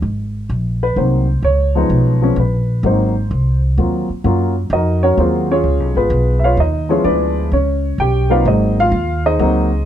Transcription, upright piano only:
0.83 B4
0.97 D#3 F#3 A#3 C4 C5
1.45 C#5
1.75 F3 G#3 B3 D#4
2.22 F3 G#3 B3 C#4 G#4
2.39 B4
2.84 F#3 A#3 C4 D#4 C5
3.78 F#3 A#3 C4 F4
4.24 F#3 A#3 C#4 F4
4.73 D#4 F#4 A#4 D#5
5.03 C#4 F#4 A#4 C#5
5.17 F#3 A#3 C4 F4 F#4 G#4 C5
5.51 C#4 F4 G#4 C#5
5.97 B3 F4 G#4 B4
6.39 E5
6.44 F4 B4 C#5 F5
6.60 D#4 D#5
6.89 F3 G#3 B3 C#4 E4 F4 G#4 C#5
7.04 D4 G#4 B4 D5
7.53 C#4 C#5
8.00 G4 G5
8.30 F#3 A#3 C4 D#4 F4 B4 D5 F5
8.47 D#4 G#4 C5 D#5
8.80 F4 F5
9.26 D#4 G#4 C5 D#5
9.40 F#3 A#3 C4 D#4

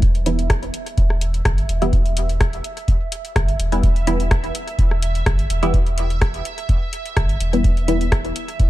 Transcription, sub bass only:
Already playing: E1
0.98 E1
1.45 G1
1.69 E1
3.36 G1
3.59 E1
4.79 E1
5.26 G1
5.50 E1
7.17 G1
7.41 E1
8.60 E1

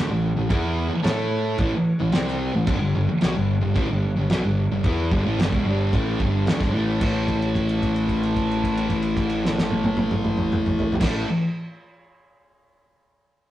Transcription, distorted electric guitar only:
0.09 A2 E3
0.37 A2 E3
0.49 E3 B3 E4
0.89 muted distorted electric guitar stroke
1.03 A3 E4 A4
1.59 A2 E3
1.99 A2 E3
2.12 C3 G3 C4
2.54 A2 E3
2.66 G2 D3
2.79 G2 D3
2.95 G2 D3
3.09 muted distorted electric guitar stroke
3.22 B2 F#3
3.35 G2 D3
3.61 G2 D3
3.74 A2 E3
3.89 G2 D3
4.17 G2 D3
4.30 B2 F#3
4.44 G2 D3
4.72 G2 D3
4.85 E3 B3 E4
5.12 G2 D3
5.26 A2 E3
5.39 G2 D3
5.52 E2 B2
5.66 G2 D3 G3
5.94 A2 E3 A3
6.20 G2 D3 G3
6.47 D3 A3
6.59 G2 D3
6.72 A2 E3 A3
7.00 A2 E3 A3
11.00 A2 E3
11.04 A3

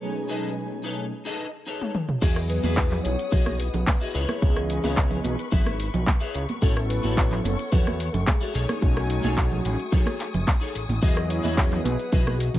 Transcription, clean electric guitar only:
Already playing: D#4 G#4 A4 B4 C#5
0.29 D#4 G#4 A4 B4 D#5
0.71 muted clean electric guitar stroke
0.84 D#4 G#4 A4 B4 C#5
1.25 D#4 G#4 A4 B4 D#5
1.66 D#4 G#4 A4 B4 C#5
2.21 E4 F#4 G#4 D#5
2.49 muted clean electric guitar stroke
2.63 E4 F#4 G#4 B4
3.31 E4 F#4 G#4 D#5
4.01 E4 F#4 G#4 D#5
4.14 E4 G#4 B4 C#5
4.69 muted clean electric guitar stroke
4.84 E4 G#4 B4 C#5
5.51 E4 G#4 B4 E5
6.21 E4 G#4 B4 C#5
6.62 E4 F#4 A4 C#5
6.89 muted clean electric guitar stroke
7.03 E4 F#4 A4 C#5
7.72 E4 F#4 A4 C#5
8.41 E4 F#4 A4 C#5
8.54 D#4 G#4 A4 C#5
9.09 muted clean electric guitar stroke
9.23 D#4 G#4 A4 C#5
9.92 D#4 G#4 A4 C#5
10.61 D#4 G#4 A4 C#5
11.02 E4 F#4 G#4 D#5
11.30 muted clean electric guitar stroke
11.43 E4 F#4 G#4 D#5
12.12 E4 F#4 G#4 D#5

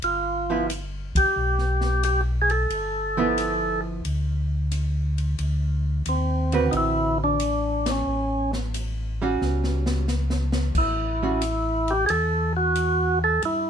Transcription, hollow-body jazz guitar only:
0.50 F3 B3 E4
3.17 F3 B3 E4
6.53 D3 C4 F#4 B4
9.22 G3 C#4 F#4
11.23 G3 C#4 F#4

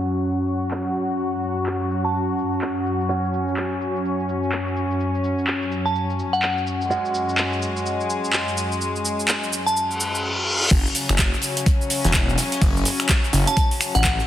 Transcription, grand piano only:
Already playing: C#4 F#4 C#5 F#5
3.09 C#4 F#4 C#5 F#5
6.90 C#4 F#4 C#5 F#5

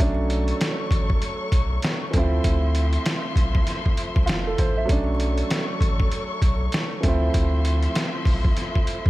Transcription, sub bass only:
0.00 B1
0.91 A1
1.52 B1
2.14 D2
2.45 D2
3.36 B1
4.16 C2
4.29 F1
4.59 A1
4.90 B1
5.81 A1
6.42 B1
7.04 D2
7.34 D2
8.26 B1
9.06 C2

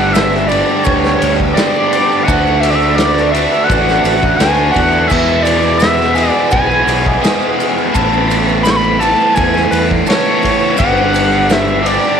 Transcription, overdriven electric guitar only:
Already playing: G2 D3 G3 B3 D4 G4
0.50 G2 D3 G3 B3 D4 G4
1.55 G2 D3 G3 B3 D4 G4
2.26 D3 A3 D4 F#4
3.33 D3 A3 D4 F#4
4.39 D3 A3 D4 F#4
5.08 E2 B2 E3 G#3 B3 G#4
6.15 E2 B2 E3 G#3 B3 G#4
7.21 E2 B2 E3 G#3 B3 G#4
7.92 A2 E3 A3 B3 A4
8.99 A2 E3 A3 B3 A4
10.06 A2 E3 A3 B3 A4
10.75 G2 D3 G3 B3 D4 G4
11.83 G2 D3 G3 B3 D4 G4

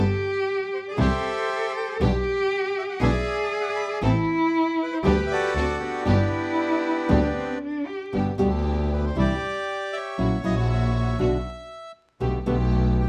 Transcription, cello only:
Already playing: G4
0.91 G#4
0.99 A4
2.01 G4
3.00 G#4
4.03 E4
5.03 G4
5.56 F#4
6.06 E4
7.09 D4
7.36 C4
7.61 D4
7.87 G4

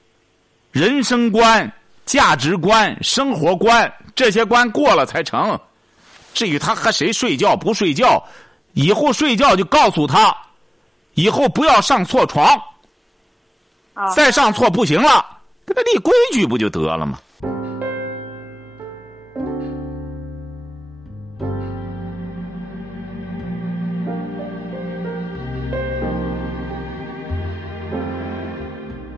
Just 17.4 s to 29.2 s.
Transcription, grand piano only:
17.43 G3 C4 F4 A4
17.81 C5
18.80 A4
19.36 C4 D4
19.43 F#4 A4
21.40 G3 C4 F4 A4
24.06 D4 G4 A#4 F5
24.39 D5
24.73 C5
25.05 A#4
25.73 C5
26.02 F3 A#3 D#4 G4
26.70 G4
27.91 G3 C4 F4 A4

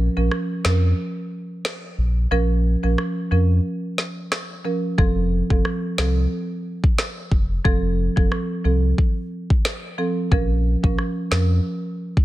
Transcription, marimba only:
0.17 F3 C#4 A#4
0.65 F3 C#4 A#4
2.31 F3 C#4 A#4
2.83 F3 C#4 A#4
3.31 F3 C#4 A#4
4.65 F3 C#4 A#4
4.98 F3 C4 A4
5.50 F3 C4 A4
5.98 F3 C4 A4
7.65 F3 C4 A4
8.17 F3 C4 A4
8.65 F3 C4 A4
9.98 F3 C4 A4
10.31 F3 C#4 A#4
10.83 F3 C#4 A#4
11.31 F3 C#4 A#4

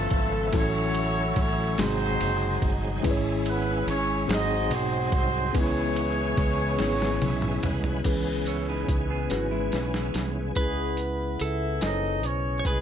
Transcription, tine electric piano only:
Already playing: C#3 F3 B3 C#4 A4 E5
0.52 A2 A3 C#4 E4 F#4 A4
1.78 C3 G#3 B3 D#4 F#4 G#4
1.84 C4
3.03 G#2 G#3 C#4 E4 G#4 B4
3.11 C#5
4.27 G#2 C4 D#4 F#4 G#4 C5
5.53 C#3 B3 C#4 D#4 G#4 B4
5.60 E4
6.78 B3 C#4 E4 G#4 C#5
8.05 C#3 E3 C#4 G#4 B4
9.30 C#4 D#4 G#4 B4
9.37 E4
10.55 C#3 C#4 E4 G#4 B4
11.81 C#4 E4 C5 G#5
11.88 C#5

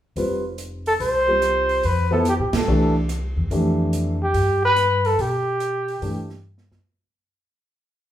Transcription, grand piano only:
0.17 G3 C4 F4 B4
1.28 G3 C4 F4 C5
2.11 F3 B3 E4 A4
2.67 E3 A3 D4 G4
3.51 E3 A3 D4 G4
6.02 E3 A3 D4 G4

